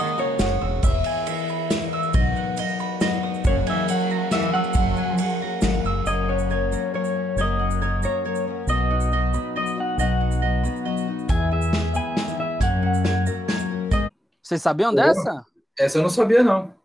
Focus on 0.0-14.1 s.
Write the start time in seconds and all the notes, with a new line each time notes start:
Already playing: G#3 A#3 C#4 F#4 D#5 F#5 G#5 E6
0.00 D#3
0.07 shaker
0.18 C#3 G#3 A#3 C#4 F#4 C#5 A#5, shaker
0.39 F#1 G#3 A#3 C#4 F#4 F#5, snare, ride, shaker
0.61 E1 E6
0.83 E1 E3 B3 E4 G#4 E5, kick, ride, shaker
1.04 G#5, ride, shaker
1.27 E3 B3 E4 G#4 E5, ride, shaker
1.38 shaker
1.48 B5, shaker
1.70 E3 B3 E4 G#4 E5, snare, ride, shaker
1.81 shaker
1.93 E6
2.03 shaker
2.13 B1 B2 F#3 B3 D#4 F#4 D#5, kick, ride, shaker
2.36 F#5, shaker
2.57 F#3 B3 D#4 F#4 D#5, ride, shaker
2.68 shaker
2.79 B5, shaker
3.01 F#3 B3 D#4 F#4 D#5, snare, ride, shaker
3.13 shaker
3.23 D#6
3.34 shaker
3.44 F#1 F#2 C#3 F#3 A#3 C#4 G#4 C#5 F#5, kick, ride, shaker
3.67 E3 E5 G#5, ride, shaker
3.88 F#3 A#3 C#4 G#4 F#5, ride, shaker
4.10 A#5, shaker
4.31 E3 F#3 A#3 C#4 G#4 E5 F#5, snare, ride, shaker
4.42 shaker
4.53 F#3 A#3 C#4 G#4 F#5 E6
4.57 F#3
4.64 shaker
4.73 F#1 F#2 C#3 F#3 A#3 G#4 F#5, kick, ride, shaker
4.77 C#4
4.96 G#5, shaker
5.18 F#3 A#3 C#4 F#5, ride, shaker
5.22 G#4
5.29 shaker
5.41 F#3 A#3 C#4 G#4 A#5
5.61 G#1 F#3 A#3 C#4 G#4 F#5, snare, ride, shaker
5.73 shaker
5.84 F#1 E6, shaker
6.06 F#1 F#2 C#3 F#3 A#3 C#4 F#4 A#4 C#5 D#5, shaker
6.29 C#4 C#5 F#5
6.39 shaker
6.50 F#3 A#3 C#4 F#4 A#4 C#5, shaker
6.71 F#3 A#3 A#5, shaker
6.94 F#3 A#3 C#4 F#4 A#4 C#5
7.05 shaker
7.16 C#4
7.36 F#1 F#2 C#3 F#3 A#3 C#4 F#4 A#4 C#5, shaker
7.41 D#5
7.59 C#4 F#5
7.71 shaker
7.82 F#3 A#3 C#4 F#4 A#4 C#5, shaker
8.03 F#3 A#3 C#5 A#5, shaker
8.24 F#3 A#3 C#4 F#4 A#4 C#5
8.35 shaker
8.47 F#3 A#3 C#4 F#4
8.67 B1 B2 F#3 B3 D#4 F#4 D#5, shaker
8.90 D#4 F#5
9.00 shaker
9.12 F#3 B3 D#4 F#4 D#5, shaker
9.34 F#3 B3 B5, shaker
9.56 F#3 B3 D#4 F#4 D#5
9.66 shaker
9.76 B3 D#4 F#4
9.80 F#5
9.98 B1 B2 F#3 B3 D#4 F#4 D#5 F#5, shaker
10.21 D#4 F#5
10.31 shaker
10.42 F#3 B3 D#4 F#4 D#5
10.63 F#3 B3 D#4 F#4 B5, shaker
10.76 shaker
10.85 F#3 B3 D#4 F#4 D#5
10.97 shaker
11.07 B3 D#4 F#4
11.19 shaker
11.29 E2 E3 B3 E4 G#4 E5 G#5, kick, closed hi-hat, shaker
11.51 G#4 E5 G#5
11.62 shaker
11.73 E3 B3 E4 E5, snare, closed hi-hat, shaker
11.77 G#4
11.94 B3 E4 G#5 B5, shaker
12.16 D#3 E3 B3 E4 G#4 E5, snare, closed hi-hat
12.28 shaker
12.39 E3 B3 E4 G#4 E5
12.60 F#2 C#3 F#3 A#3 C#4 A#4 C#5 F#5, kick, closed hi-hat, shaker
12.82 C#4 F#5
12.94 shaker
13.04 F#3 A#3 C#4 A#4 C#5, snare, closed hi-hat, shaker
13.26 F#3 A#3 C#4 A#4 A#5, shaker
13.48 F#3 A#3 C#4 A#4 C#5, snare, closed hi-hat
13.59 shaker
13.70 F#3 A#3 C#4 A#4
13.91 G#2 D#3 G#3 B3 D#4 G#4 D#5, kick, closed hi-hat, shaker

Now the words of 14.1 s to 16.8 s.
Vocês sabiam dessa? Essa eu não sabia, não.